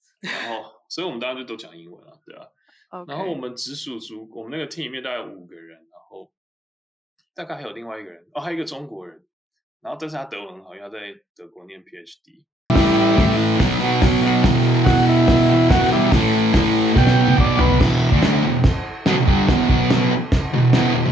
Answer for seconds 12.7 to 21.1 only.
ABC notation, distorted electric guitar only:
X:1
M:4/4
L:1/16
Q:1/4=143
K:Bmix
V:1 name="Distorted electric guitar" clef=bass
[A,,E,A,]4 [A,,E,A,]4 [B,,F,B,]2 [F,B,]2 [B,,F,B,]2 [F,B,]2 | [E,,B,,E,]4 [E,,B,,E,]6 [B,,E,]2 [E,,B,,E,]2 [B,,E,]2 | [A,,E,A,]4 [A,,E,A,]4 [B,,F,B,]2 [F,B,]2 [B,,F,B,]2 [F,B,]2 | [E,,B,,E,]3 [=D,A,=D]3 [E,,B,,]2 z4 [B,,F,] [E,,B,,] [=G,,D,=G,]2 |
[E,,B,,E,]2 [B,,F,B,]4 z4 [E,,B,,]2 [E,,B,,E,]2 [E,,B,,] [E,,B,,] |]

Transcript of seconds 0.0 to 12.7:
然后， 所以我们大家就都讲英文了，对啊。OK，然后我们直属主，我们那个 team 里面大概有五个人，然后 大概还有另外一个人，哦，还有一个中国人，然后但是他德文很好，因为他在德国念 PhD，